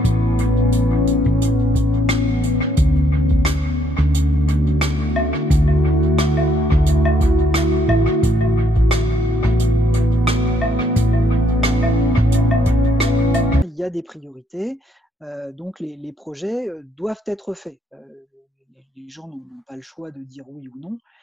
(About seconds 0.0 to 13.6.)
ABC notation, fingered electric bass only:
X:1
M:4/4
L:1/16
Q:"Swing 16ths" 1/4=88
K:Dlyd
V:1 name="Fingered electric bass" clef=bass
A,,,6- A,,, A,,,8 z | D,,6- D,, D,,8 z | D,,6- D,, D,,6- D,, A,,, z | A,,,6- A,,, A,,,8 z |
A,,,6- A,,, A,,,8 C,, |]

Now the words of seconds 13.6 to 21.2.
Il y a des priorités. donc les, projets doivent être faits. les, gens n'ont pas le choix de dire oui ou non.